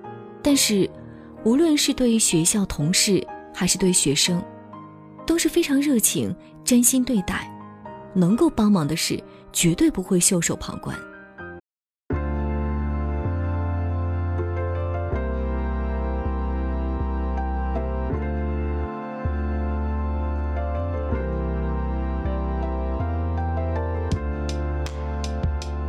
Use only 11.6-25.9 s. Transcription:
12.10 13.21 D2 medium
12.10 15.07 D3 medium
12.10 15.09 D3 medium
12.10 15.08 A3 medium
12.10 18.08 C4 medium
12.10 15.09 F4 medium
12.10 14.34 F4 medium
12.10 15.09 A4 medium
12.16 14.35 C5 medium
13.25 15.08 F2 medium
14.38 14.56 F4 medium
14.38 14.55 A4 medium
14.56 14.74 A4 medium
14.56 14.74 C5 medium
14.75 14.93 D5 medium
14.94 15.30 D5 soft
14.94 15.29 F5 medium
15.10 16.21 C2 loud
15.10 17.70 C3 medium
15.10 18.09 E3 medium
15.10 17.70 A#3 medium
15.10 17.71 E4 medium
15.10 18.09 G4 medium
15.10 18.09 A#4 medium
15.15 17.72 C5 medium
16.25 16.97 C2 medium
17.00 18.08 C2 loud
17.37 17.72 G5 medium
17.74 18.12 C3 medium
17.74 18.12 A#3 soft
17.74 18.13 E4 medium
17.74 18.13 C5 medium
17.74 18.10 E5 medium
18.10 18.84 D2 loud
18.10 20.32 D3 medium
18.10 21.09 D3 medium
18.10 20.33 A3 medium
18.10 25.89 C4 medium
18.10 21.09 F4 medium
18.10 21.09 A4 medium
18.14 20.34 F4 medium
18.14 18.20 A#4 medium
18.22 20.38 C5 medium
19.25 20.76 D2 loud
20.56 20.73 D5 medium
20.56 20.74 F5 medium
20.74 20.94 F2 loud
20.74 20.92 D5 medium
20.93 21.11 D2 medium
20.93 21.29 A4 medium
20.93 21.14 C5 medium
21.09 22.20 C2 loud
21.09 24.07 C3 medium
21.09 24.09 E3 medium
21.09 24.08 A#3 medium
21.09 21.19 D4 medium
21.09 24.09 G4 medium
21.09 24.09 A#4 medium
21.15 23.35 C5 medium
21.20 24.12 E3 medium
22.24 22.96 C2 loud
22.24 22.60 D5 medium
22.63 22.97 E5 medium
22.99 24.08 E2 loud
22.99 23.35 F5 medium
23.37 23.72 G5 medium
23.57 23.74 C5 medium
23.57 23.74 E5 medium
23.76 23.93 A#4 medium
23.76 23.93 D5 medium
23.76 24.10 A5 medium
23.94 24.30 A4 soft
23.94 24.15 C5 medium
24.11 25.39 D2 loud
24.11 25.89 D3 medium
24.11 25.89 A3 medium
24.11 25.89 F4 medium
24.11 25.89 A4 medium
24.11 kick loud
24.11 closed hi-hat medium
24.16 25.89 C5 medium
24.49 closed hi-hat medium
24.86 clap loud
24.86 closed hi-hat medium
25.24 closed hi-hat medium
25.43 25.89 D2 loud
25.43 kick medium
25.62 closed hi-hat medium

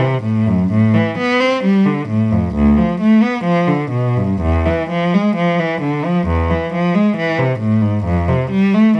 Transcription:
0.00 0.22 C3 soft
0.22 0.46 A2 soft
0.46 0.70 F#2 soft
0.71 0.93 A2 medium
0.94 1.17 E3 soft
1.18 1.40 B3 medium
1.40 1.63 C4 soft
1.63 1.86 G3 soft
1.86 2.09 D3 soft
2.08 2.31 A2 soft
2.31 2.54 F2 soft
2.54 2.77 D2 medium
2.77 3.00 F3 soft
3.00 3.22 A3 soft
3.22 3.45 B3 soft
3.44 3.67 F3 medium
3.67 3.91 D3 soft
3.91 4.15 B2 soft
4.16 4.41 G2 soft
4.41 4.65 E2 medium
4.66 4.89 E3 soft
4.90 5.12 F3 medium
5.14 5.36 G#3 soft
5.36 5.58 F3 soft
5.59 5.81 E3 medium
5.81 6.03 D3 soft
6.05 6.27 F3 medium
6.27 6.49 E2 soft
6.50 6.72 E3 soft
6.73 6.94 F3 soft
6.94 7.16 G#3 soft
7.17 7.38 E3 medium
7.39 7.60 C3 soft
7.59 7.81 A2 soft
7.82 8.04 G#2 soft
8.04 8.26 F2 medium
8.28 8.50 C3 soft
8.51 8.72 G3 medium
8.74 8.96 A3 soft

